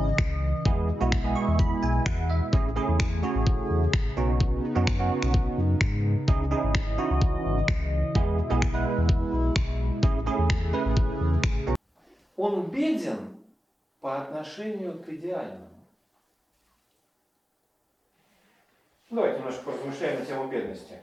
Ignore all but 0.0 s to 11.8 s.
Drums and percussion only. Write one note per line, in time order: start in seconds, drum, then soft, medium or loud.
0.18 finger snap loud
0.18 kick loud
0.65 kick loud
1.12 finger snap loud
1.12 kick loud
1.59 kick loud
2.06 finger snap loud
2.06 kick loud
2.53 kick loud
3.00 finger snap loud
3.00 kick loud
3.47 kick loud
3.93 finger snap loud
3.93 kick loud
4.40 kick loud
4.87 finger snap loud
4.87 kick loud
5.22 finger snap medium
5.34 kick loud
5.81 finger snap loud
5.81 kick loud
6.28 kick loud
6.75 finger snap loud
6.75 kick loud
7.22 kick loud
7.68 finger snap loud
7.68 kick loud
8.15 kick loud
8.62 finger snap loud
8.62 kick loud
9.09 kick loud
9.56 finger snap loud
9.56 kick loud
10.03 kick loud
10.50 finger snap loud
10.50 kick loud
10.97 kick loud
11.44 finger snap loud
11.44 kick loud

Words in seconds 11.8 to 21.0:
Он беден по отношению к идеальному. Ну, Давайте немножко поразмышляем на тему бедности.